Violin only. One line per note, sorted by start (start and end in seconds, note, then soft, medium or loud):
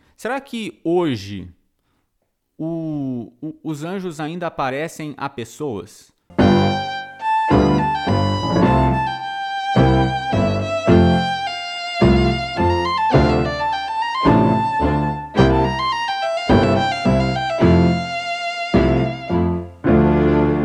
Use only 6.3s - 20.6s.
6.39 6.92 G5 loud
7.22 7.52 A5 medium
7.51 7.80 B5 medium
7.79 7.96 A5 medium
7.95 8.10 G5 medium
8.08 8.63 B5 medium
8.64 8.90 A5 loud
8.93 9.08 A5 medium
9.06 9.20 G5 medium
9.21 10.34 G5 medium
10.33 10.61 E5 medium
10.62 10.93 E5 medium
10.92 11.48 G5 medium
11.46 12.58 F5 medium
12.57 12.71 A5 medium
12.70 12.86 A#5 medium
12.85 12.99 C6 medium
12.97 13.14 A5 medium
13.13 13.30 F5 loud
13.29 13.47 E5 medium
13.45 13.61 D5 medium
13.59 13.74 A5 medium
13.73 13.89 G5 medium
13.88 14.03 A5 medium
14.02 14.16 A#5 medium
14.14 14.29 C6 medium
14.27 15.10 A5 medium
15.37 15.50 G5 loud
15.52 15.66 A5 medium
15.64 15.80 A#5 medium
15.79 15.94 C6 loud
15.92 16.10 A#5 loud
16.08 16.24 G5 medium
16.22 16.39 E5 medium
16.37 16.51 F5 medium
16.50 16.65 G5 medium
16.63 16.77 E5 medium
16.78 16.93 G5 medium
16.91 17.07 F5 medium
17.05 17.22 E5 medium
17.20 17.37 F5 medium
17.36 17.51 G5 medium
17.50 17.63 E5 medium
17.64 19.28 F5 medium